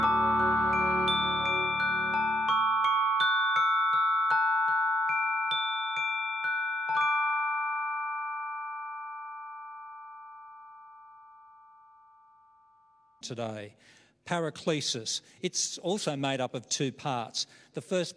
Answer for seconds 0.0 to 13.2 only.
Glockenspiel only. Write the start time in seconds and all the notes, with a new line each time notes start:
0.03 A5 D6
0.40 F#6
0.73 D7
1.08 A7
1.46 D7
1.80 F#6
2.14 A5
2.49 C#6 E6
2.84 C#6 C#7
3.20 F#6 A7
3.56 E6 C#7
3.93 E6
4.30 A5 F#6
4.68 F#6
5.09 D7
5.51 A7
5.97 D7
6.44 F#6
6.89 A5
6.95 D6 F#6
7.01 D7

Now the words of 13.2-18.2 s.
today. Paraklesis. It's also made up of two parts. The first